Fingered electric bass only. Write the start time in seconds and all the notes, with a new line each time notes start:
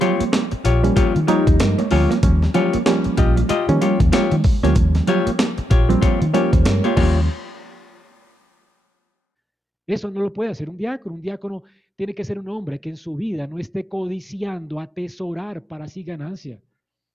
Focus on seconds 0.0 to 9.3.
0.21 muted fingered electric bass stroke
0.53 muted fingered electric bass stroke
0.65 A#1
0.97 muted fingered electric bass stroke
1.16 D#3
1.47 D#2
1.60 G2
1.92 D2
2.23 D#2
2.74 muted fingered electric bass stroke
3.06 muted fingered electric bass stroke
3.18 A#1
3.50 muted fingered electric bass stroke
3.69 D#3
4.00 D#2
4.32 D#3
4.63 D2
4.76 D#2
5.27 muted fingered electric bass stroke
5.58 muted fingered electric bass stroke
5.71 A#1
6.03 muted fingered electric bass stroke
6.22 D#3
6.53 D#2
6.66 G2
6.97 D#2